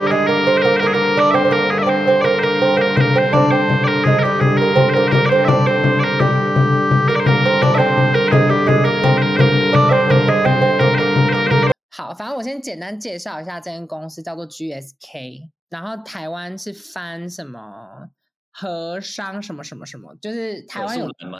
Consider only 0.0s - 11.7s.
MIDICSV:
0, 0, Header, 1, 5, 480
1, 0, Start_track
1, 0, Tempo, 356083
1, 1115, Time_signature, 6, 3, 24, 8
1, 15799, End_track
2, 0, Start_track
2, 0, Title_t, "Bagpipes"
2, 0, Program_c, 0, 109
2, 92, Note_on_c, 0, 70, 70
2, 149, Note_off_c, 0, 70, 0
2, 149, Note_on_c, 0, 68, 70
2, 364, Note_off_c, 0, 68, 0
2, 364, Note_on_c, 0, 70, 88
2, 770, Note_off_c, 0, 70, 0
2, 770, Note_on_c, 0, 72, 88
2, 830, Note_off_c, 0, 72, 0
2, 830, Note_on_c, 0, 70, 88
2, 1028, Note_off_c, 0, 70, 0
2, 1028, Note_on_c, 0, 72, 91
2, 1072, Note_off_c, 0, 72, 0
2, 1072, Note_on_c, 0, 70, 91
2, 1171, Note_off_c, 0, 70, 0
2, 1171, Note_on_c, 0, 68, 70
2, 1262, Note_off_c, 0, 68, 0
2, 1262, Note_on_c, 0, 70, 89
2, 1607, Note_off_c, 0, 70, 0
2, 1607, Note_on_c, 0, 74, 83
2, 1760, Note_off_c, 0, 74, 0
2, 1760, Note_on_c, 0, 76, 88
2, 1816, Note_off_c, 0, 76, 0
2, 1816, Note_on_c, 0, 72, 88
2, 2052, Note_off_c, 0, 72, 0
2, 2052, Note_on_c, 0, 70, 78
2, 2298, Note_off_c, 0, 70, 0
2, 2298, Note_on_c, 0, 68, 81
2, 2405, Note_off_c, 0, 68, 0
2, 2405, Note_on_c, 0, 76, 62
2, 2459, Note_off_c, 0, 76, 0
2, 2459, Note_on_c, 0, 74, 62
2, 2551, Note_off_c, 0, 74, 0
2, 2551, Note_on_c, 0, 72, 88
2, 2983, Note_off_c, 0, 72, 0
2, 2983, Note_on_c, 0, 74, 75
2, 3027, Note_off_c, 0, 74, 0
2, 3027, Note_on_c, 0, 70, 75
2, 3221, Note_off_c, 0, 70, 0
2, 3221, Note_on_c, 0, 72, 88
2, 3278, Note_off_c, 0, 72, 0
2, 3278, Note_on_c, 0, 70, 88
2, 3732, Note_off_c, 0, 70, 0
2, 3732, Note_on_c, 0, 72, 80
2, 3790, Note_off_c, 0, 72, 0
2, 3790, Note_on_c, 0, 70, 80
2, 3994, Note_off_c, 0, 70, 0
2, 3994, Note_on_c, 0, 72, 78
2, 4048, Note_on_c, 0, 70, 78
2, 4049, Note_off_c, 0, 72, 0
2, 4283, Note_off_c, 0, 70, 0
2, 4283, Note_on_c, 0, 72, 72
2, 4494, Note_off_c, 0, 72, 0
2, 4494, Note_on_c, 0, 74, 78
2, 4731, Note_off_c, 0, 74, 0
2, 4731, Note_on_c, 0, 72, 86
2, 5177, Note_off_c, 0, 72, 0
2, 5177, Note_on_c, 0, 74, 80
2, 5222, Note_off_c, 0, 74, 0
2, 5222, Note_on_c, 0, 70, 80
2, 5447, Note_off_c, 0, 70, 0
2, 5447, Note_on_c, 0, 68, 77
2, 5648, Note_off_c, 0, 68, 0
2, 5648, Note_on_c, 0, 70, 78
2, 5701, Note_off_c, 0, 70, 0
2, 5701, Note_on_c, 0, 67, 78
2, 5934, Note_off_c, 0, 67, 0
2, 5934, Note_on_c, 0, 68, 70
2, 6165, Note_off_c, 0, 68, 0
2, 6165, Note_on_c, 0, 70, 81
2, 6593, Note_off_c, 0, 70, 0
2, 6593, Note_on_c, 0, 72, 74
2, 6651, Note_off_c, 0, 72, 0
2, 6651, Note_on_c, 0, 70, 74
2, 6841, Note_off_c, 0, 70, 0
2, 6841, Note_on_c, 0, 72, 84
2, 6891, Note_off_c, 0, 72, 0
2, 6891, Note_on_c, 0, 70, 84
2, 7085, Note_off_c, 0, 70, 0
2, 7086, Note_on_c, 0, 74, 78
2, 7135, Note_off_c, 0, 74, 0
2, 7135, Note_on_c, 0, 72, 78
2, 7341, Note_off_c, 0, 72, 0
2, 7341, Note_on_c, 0, 76, 85
2, 7385, Note_off_c, 0, 76, 0
2, 7385, Note_on_c, 0, 74, 85
2, 7639, Note_off_c, 0, 74, 0
2, 7639, Note_on_c, 0, 72, 85
2, 8084, Note_off_c, 0, 72, 0
2, 8084, Note_on_c, 0, 74, 76
2, 8135, Note_off_c, 0, 74, 0
2, 8135, Note_on_c, 0, 70, 76
2, 8355, Note_off_c, 0, 70, 0
2, 8355, Note_on_c, 0, 67, 69
2, 9543, Note_off_c, 0, 67, 0
2, 9543, Note_on_c, 0, 70, 80
2, 9643, Note_off_c, 0, 70, 0
2, 9643, Note_on_c, 0, 74, 67
2, 9704, Note_off_c, 0, 74, 0
2, 9704, Note_on_c, 0, 72, 67
2, 9791, Note_off_c, 0, 72, 0
2, 9791, Note_on_c, 0, 70, 87
2, 10270, Note_off_c, 0, 70, 0
2, 10270, Note_on_c, 0, 74, 93
2, 10439, Note_off_c, 0, 74, 0
2, 10439, Note_on_c, 0, 76, 86
2, 10485, Note_off_c, 0, 76, 0
2, 10485, Note_on_c, 0, 72, 86
2, 10976, Note_off_c, 0, 72, 0
2, 10976, Note_on_c, 0, 70, 92
2, 11158, Note_off_c, 0, 70, 0
2, 11158, Note_on_c, 0, 72, 83
2, 11207, Note_off_c, 0, 72, 0
2, 11207, Note_on_c, 0, 68, 83
2, 11455, Note_off_c, 0, 68, 0
2, 11455, Note_on_c, 0, 67, 81
2, 11696, Note_off_c, 0, 67, 0
2, 11696, Note_on_c, 0, 68, 72
2, 11925, Note_off_c, 0, 68, 0
2, 11925, Note_on_c, 0, 70, 93
2, 12367, Note_off_c, 0, 70, 0
2, 12367, Note_on_c, 0, 72, 83
2, 12425, Note_off_c, 0, 72, 0
2, 12425, Note_on_c, 0, 70, 83
2, 12620, Note_off_c, 0, 70, 0
2, 12620, Note_on_c, 0, 72, 98
2, 12673, Note_off_c, 0, 72, 0
2, 12673, Note_on_c, 0, 70, 98
2, 13143, Note_off_c, 0, 70, 0
2, 13143, Note_on_c, 0, 74, 87
2, 13333, Note_off_c, 0, 74, 0
2, 13333, Note_on_c, 0, 76, 87
2, 13378, Note_off_c, 0, 76, 0
2, 13378, Note_on_c, 0, 72, 87
2, 13620, Note_off_c, 0, 72, 0
2, 13620, Note_on_c, 0, 70, 76
2, 13870, Note_off_c, 0, 70, 0
2, 13870, Note_on_c, 0, 68, 88
2, 14093, Note_off_c, 0, 68, 0
2, 14093, Note_on_c, 0, 72, 95
2, 14548, Note_off_c, 0, 72, 0
2, 14548, Note_on_c, 0, 70, 85
2, 14752, Note_off_c, 0, 70, 0
2, 14752, Note_on_c, 0, 72, 85
2, 14798, Note_off_c, 0, 72, 0
2, 14798, Note_on_c, 0, 70, 85
2, 15215, Note_off_c, 0, 70, 0
2, 15215, Note_on_c, 0, 72, 81
2, 15264, Note_off_c, 0, 72, 0
2, 15264, Note_on_c, 0, 70, 81
2, 15454, Note_off_c, 0, 70, 0
2, 15454, Note_on_c, 0, 72, 87
2, 15508, Note_off_c, 0, 72, 0
2, 15508, Note_on_c, 0, 70, 87
2, 15676, Note_off_c, 0, 70, 0
2, 15676, Note_on_c, 0, 74, 83
2, 15731, Note_on_c, 0, 72, 83
2, 15732, Note_off_c, 0, 74, 0
2, 15799, Note_off_c, 0, 72, 0
2, 15799, End_track
3, 0, Start_track
3, 0, Title_t, "Lute"
3, 0, Program_c, 1, 24
3, 0, Note_on_c, 1, 55, 75
3, 147, Note_off_c, 1, 55, 0
3, 153, Note_on_c, 1, 56, 74
3, 388, Note_on_c, 1, 58, 72
3, 399, Note_off_c, 1, 56, 0
3, 626, Note_off_c, 1, 58, 0
3, 631, Note_on_c, 1, 60, 76
3, 871, Note_off_c, 1, 60, 0
3, 877, Note_on_c, 1, 58, 79
3, 1102, Note_off_c, 1, 58, 0
3, 1118, Note_on_c, 1, 58, 75
3, 1255, Note_off_c, 1, 58, 0
3, 1272, Note_on_c, 1, 58, 78
3, 1581, Note_on_c, 1, 62, 83
3, 1594, Note_off_c, 1, 58, 0
3, 1806, Note_on_c, 1, 60, 80
3, 1838, Note_off_c, 1, 62, 0
3, 1938, Note_off_c, 1, 60, 0
3, 1954, Note_on_c, 1, 60, 58
3, 2029, Note_off_c, 1, 60, 0
3, 2034, Note_on_c, 1, 58, 78
3, 2504, Note_off_c, 1, 58, 0
3, 2513, Note_on_c, 1, 60, 67
3, 2781, Note_off_c, 1, 60, 0
3, 2797, Note_on_c, 1, 60, 77
3, 3016, Note_off_c, 1, 60, 0
3, 3021, Note_on_c, 1, 58, 76
3, 3256, Note_off_c, 1, 58, 0
3, 3281, Note_on_c, 1, 58, 73
3, 3521, Note_off_c, 1, 58, 0
3, 3527, Note_on_c, 1, 60, 76
3, 3734, Note_off_c, 1, 60, 0
3, 3739, Note_on_c, 1, 58, 68
3, 3989, Note_off_c, 1, 58, 0
3, 4005, Note_on_c, 1, 58, 67
3, 4249, Note_off_c, 1, 58, 0
3, 4254, Note_on_c, 1, 60, 67
3, 4484, Note_on_c, 1, 62, 84
3, 4499, Note_off_c, 1, 60, 0
3, 4734, Note_off_c, 1, 62, 0
3, 4738, Note_on_c, 1, 60, 73
3, 5477, Note_off_c, 1, 60, 0
3, 5487, Note_on_c, 1, 56, 66
3, 5694, Note_off_c, 1, 56, 0
3, 5732, Note_on_c, 1, 55, 70
3, 6207, Note_off_c, 1, 55, 0
3, 6223, Note_on_c, 1, 58, 67
3, 6405, Note_off_c, 1, 58, 0
3, 6410, Note_on_c, 1, 60, 73
3, 6659, Note_off_c, 1, 60, 0
3, 6694, Note_on_c, 1, 58, 76
3, 6921, Note_off_c, 1, 58, 0
3, 6936, Note_on_c, 1, 58, 66
3, 7161, Note_off_c, 1, 58, 0
3, 7167, Note_on_c, 1, 60, 75
3, 7392, Note_on_c, 1, 62, 77
3, 7397, Note_off_c, 1, 60, 0
3, 7607, Note_off_c, 1, 62, 0
3, 7643, Note_on_c, 1, 60, 71
3, 8370, Note_off_c, 1, 60, 0
3, 8378, Note_on_c, 1, 55, 58
3, 9262, Note_off_c, 1, 55, 0
3, 9560, Note_on_c, 1, 58, 72
3, 9794, Note_off_c, 1, 58, 0
3, 9813, Note_on_c, 1, 58, 77
3, 10040, Note_off_c, 1, 58, 0
3, 10050, Note_on_c, 1, 60, 76
3, 10278, Note_off_c, 1, 60, 0
3, 10278, Note_on_c, 1, 62, 88
3, 10418, Note_off_c, 1, 62, 0
3, 10442, Note_on_c, 1, 62, 67
3, 10498, Note_on_c, 1, 60, 81
3, 10513, Note_off_c, 1, 62, 0
3, 10981, Note_off_c, 1, 60, 0
3, 10986, Note_on_c, 1, 58, 70
3, 11225, Note_off_c, 1, 58, 0
3, 11233, Note_on_c, 1, 56, 69
3, 11448, Note_off_c, 1, 56, 0
3, 11454, Note_on_c, 1, 55, 73
3, 11675, Note_off_c, 1, 55, 0
3, 11680, Note_on_c, 1, 56, 76
3, 11927, Note_on_c, 1, 58, 77
3, 11932, Note_off_c, 1, 56, 0
3, 12172, Note_off_c, 1, 58, 0
3, 12178, Note_on_c, 1, 60, 90
3, 12661, Note_off_c, 1, 60, 0
3, 12667, Note_on_c, 1, 58, 72
3, 13116, Note_on_c, 1, 62, 85
3, 13149, Note_off_c, 1, 58, 0
3, 13358, Note_on_c, 1, 60, 78
3, 13367, Note_off_c, 1, 62, 0
3, 13607, Note_off_c, 1, 60, 0
3, 13613, Note_on_c, 1, 58, 78
3, 13854, Note_off_c, 1, 58, 0
3, 13858, Note_on_c, 1, 56, 74
3, 14084, Note_on_c, 1, 60, 73
3, 14096, Note_off_c, 1, 56, 0
3, 14295, Note_off_c, 1, 60, 0
3, 14311, Note_on_c, 1, 60, 78
3, 14562, Note_off_c, 1, 60, 0
3, 14569, Note_on_c, 1, 58, 78
3, 14806, Note_off_c, 1, 58, 0
3, 14823, Note_on_c, 1, 58, 71
3, 15274, Note_off_c, 1, 58, 0
3, 15290, Note_on_c, 1, 58, 76
3, 15502, Note_off_c, 1, 58, 0
3, 15519, Note_on_c, 1, 58, 71
3, 15762, Note_off_c, 1, 58, 0
3, 15799, End_track
4, 0, Start_track
4, 0, Title_t, "Hurdy-gurdy"
4, 0, Program_c, 2, 110
4, 0, Note_on_c, 2, 43, 58
4, 0, Note_on_c, 2, 50, 64
4, 4034, Note_off_c, 2, 43, 0
4, 4034, Note_on_c, 2, 43, 59
4, 4041, Note_off_c, 2, 50, 0
4, 4041, Note_on_c, 2, 50, 64
4, 9770, Note_off_c, 2, 43, 0
4, 9770, Note_on_c, 2, 43, 66
4, 9786, Note_off_c, 2, 50, 0
4, 9786, Note_on_c, 2, 50, 68
4, 15506, Note_off_c, 2, 50, 0
4, 15506, Note_on_c, 2, 50, 64
4, 15509, Note_off_c, 2, 43, 0
4, 15509, Note_on_c, 2, 43, 65
4, 15799, Note_off_c, 2, 43, 0
4, 15799, Note_off_c, 2, 50, 0
4, 15799, End_track
5, 0, Start_track
5, 0, Title_t, "Frame drum"
5, 4003, Note_on_c, 9, 64, 77
5, 4138, Note_off_c, 9, 64, 0
5, 4499, Note_on_c, 9, 64, 78
5, 4634, Note_off_c, 9, 64, 0
5, 4984, Note_on_c, 9, 64, 67
5, 5118, Note_off_c, 9, 64, 0
5, 5467, Note_on_c, 9, 64, 64
5, 5601, Note_off_c, 9, 64, 0
5, 5949, Note_on_c, 9, 64, 69
5, 6083, Note_off_c, 9, 64, 0
5, 6428, Note_on_c, 9, 64, 79
5, 6563, Note_off_c, 9, 64, 0
5, 6905, Note_on_c, 9, 64, 83
5, 7040, Note_off_c, 9, 64, 0
5, 7393, Note_on_c, 9, 64, 84
5, 7527, Note_off_c, 9, 64, 0
5, 7871, Note_on_c, 9, 64, 76
5, 8005, Note_off_c, 9, 64, 0
5, 8359, Note_on_c, 9, 64, 82
5, 8494, Note_off_c, 9, 64, 0
5, 8607, Note_on_c, 9, 64, 29
5, 8742, Note_off_c, 9, 64, 0
5, 8842, Note_on_c, 9, 64, 82
5, 8977, Note_off_c, 9, 64, 0
5, 9315, Note_on_c, 9, 64, 72
5, 9450, Note_off_c, 9, 64, 0
5, 9559, Note_on_c, 9, 64, 26
5, 9693, Note_off_c, 9, 64, 0
5, 9788, Note_on_c, 9, 64, 73
5, 9923, Note_off_c, 9, 64, 0
5, 10279, Note_on_c, 9, 64, 75
5, 10414, Note_off_c, 9, 64, 0
5, 10749, Note_on_c, 9, 64, 68
5, 10884, Note_off_c, 9, 64, 0
5, 11222, Note_on_c, 9, 64, 86
5, 11357, Note_off_c, 9, 64, 0
5, 11710, Note_on_c, 9, 64, 80
5, 11844, Note_off_c, 9, 64, 0
5, 12183, Note_on_c, 9, 64, 81
5, 12318, Note_off_c, 9, 64, 0
5, 12657, Note_on_c, 9, 64, 83
5, 12792, Note_off_c, 9, 64, 0
5, 13137, Note_on_c, 9, 64, 80
5, 13272, Note_off_c, 9, 64, 0
5, 13619, Note_on_c, 9, 64, 73
5, 13754, Note_off_c, 9, 64, 0
5, 14099, Note_on_c, 9, 64, 68
5, 14234, Note_off_c, 9, 64, 0
5, 14568, Note_on_c, 9, 64, 72
5, 14703, Note_off_c, 9, 64, 0
5, 15041, Note_on_c, 9, 64, 67
5, 15176, Note_off_c, 9, 64, 0
5, 15286, Note_on_c, 9, 64, 24
5, 15421, Note_off_c, 9, 64, 0
5, 15517, Note_on_c, 9, 64, 66
5, 15652, Note_off_c, 9, 64, 0
5, 15799, End_track
0, 0, End_of_file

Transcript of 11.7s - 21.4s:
好，反正我先简单介绍一下这间公司，叫做 GSK，然后台湾是翻什么 和商什么什么什么，就是台湾有兰吗？